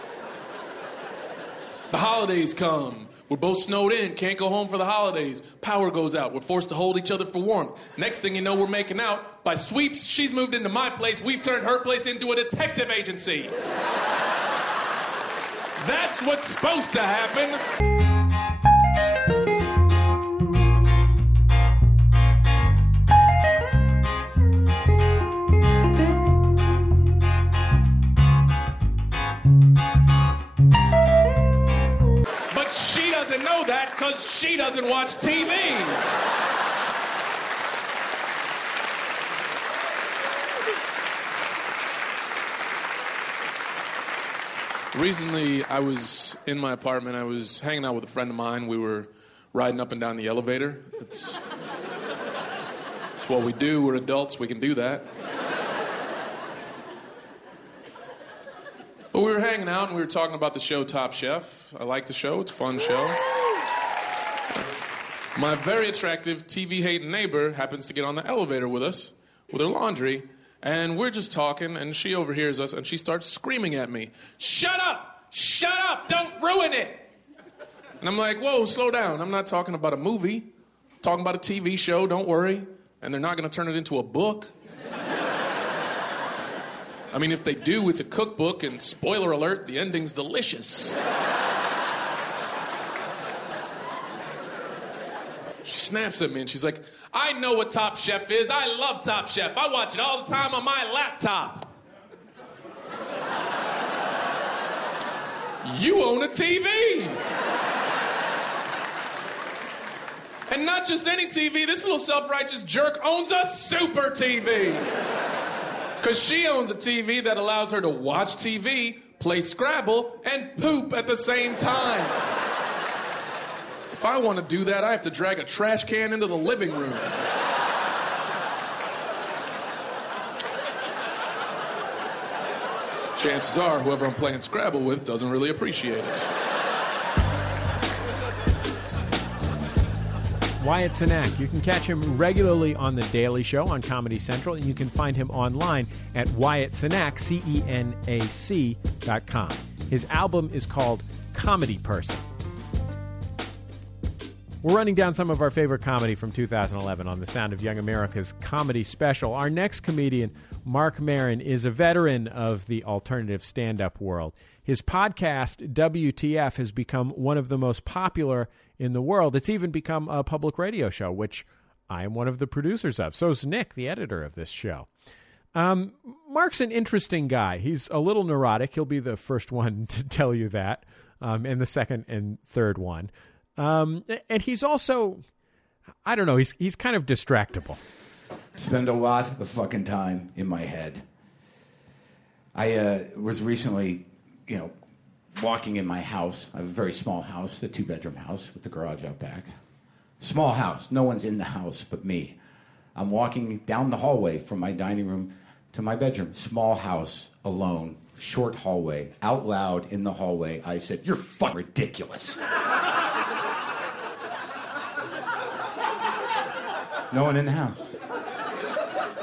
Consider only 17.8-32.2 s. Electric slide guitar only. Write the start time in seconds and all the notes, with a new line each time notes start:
Already playing: G#4
18.65 G#5
18.84 F5
18.97 D#5
19.16 C5
19.30 A#4
19.47 G#4
19.61 F4
19.92 F4
23.11 G#5
23.28 F5
23.44 D#5
23.61 C5
24.44 A#4
24.88 G#4
25.21 F4
25.53 G#4
25.84 F4
25.99 F4
30.75 A#5
30.92 E5
31.08 E5
31.25 C5
32.07 A#4